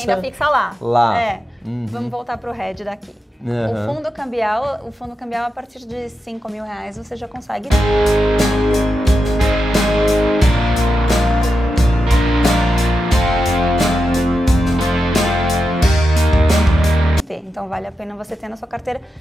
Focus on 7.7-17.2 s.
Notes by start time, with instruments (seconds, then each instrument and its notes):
7.71 fingered electric bass G#1, twelve-string acoustic guitar G#2 D#3 G#3 C4 D#4 G#4, kick, closed hi-hat
8.05 fingered electric bass G#1, closed hi-hat
8.38 twelve-string acoustic guitar G#2 D#3 G#3 C4 D#4 G#4, snare, closed hi-hat
8.71 twelve-string acoustic guitar G#3 C4 D#4 G#4, closed hi-hat
9.05 fingered electric bass G#1, twelve-string acoustic guitar G#3 C4 D#4 G#4, kick, closed hi-hat
9.24 snare
9.40 twelve-string acoustic guitar G#3 C4 D#4 G#4, kick, closed hi-hat
9.74 twelve-string acoustic guitar G#2 D#3 G#3 C4 D#4 G#4, snare, closed hi-hat
10.08 closed hi-hat
10.40 fingered electric bass A#1, twelve-string acoustic guitar A#2 F3 A#3 D4 F4, overdriven electric guitar D3 A#4, kick, closed hi-hat
10.76 fingered electric bass A#1, closed hi-hat
11.08 twelve-string acoustic guitar A#2 F3 A#3 D4 F4, snare, closed hi-hat
11.42 twelve-string acoustic guitar A#3 D4 F4, closed hi-hat
11.76 fingered electric bass A#1, twelve-string acoustic guitar F3 A#3 D4 F4, kick, closed hi-hat
12.07 overdriven electric guitar A#2 D3 F3 A#3 A#4, twelve-string acoustic guitar F4, kick, closed hi-hat
12.12 twelve-string acoustic guitar A#3 D4
12.43 twelve-string acoustic guitar A#2 F3 A#3 D4 F4, overdriven electric guitar D3 A#4, snare, closed hi-hat
12.78 closed hi-hat
13.11 fingered electric bass F1, twelve-string acoustic guitar F2 C3 F3 A3 C4 F4, overdriven electric guitar A4, kick, closed hi-hat
13.45 fingered electric bass F1, closed hi-hat
13.78 twelve-string acoustic guitar F2 C3 F3 A3 C4 F4, snare, closed hi-hat
14.14 twelve-string acoustic guitar F3 A3 C4 F4, closed hi-hat
14.47 fingered electric bass F1, twelve-string acoustic guitar F3 A3 C4 F4, kick, closed hi-hat
14.66 snare
14.79 twelve-string acoustic guitar F3 A3 C4 F4, overdriven electric guitar A4, closed hi-hat
15.15 twelve-string acoustic guitar F2 C3 F3 A3 C4 F4, overdriven electric guitar A4, snare, closed hi-hat
15.50 closed hi-hat
15.80 fingered electric bass D#2, twelve-string acoustic guitar D#3 A#3 D#4 G4, tonewheel organ G4 A#4 D#5 A#5, kick, crash
16.16 overdriven electric guitar A#3, closed hi-hat
16.33 fingered electric bass D#2, kick
16.48 twelve-string acoustic guitar D#3 A#3 D#4 G4, overdriven electric guitar G3, snare, closed hi-hat
16.67 fingered electric bass D#2, kick
16.84 overdriven electric guitar A#3, closed hi-hat
17.17 twelve-string acoustic guitar D#3 A#3, overdriven electric guitar G3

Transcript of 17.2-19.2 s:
ter. Então vale a pena você ter na sua carteira,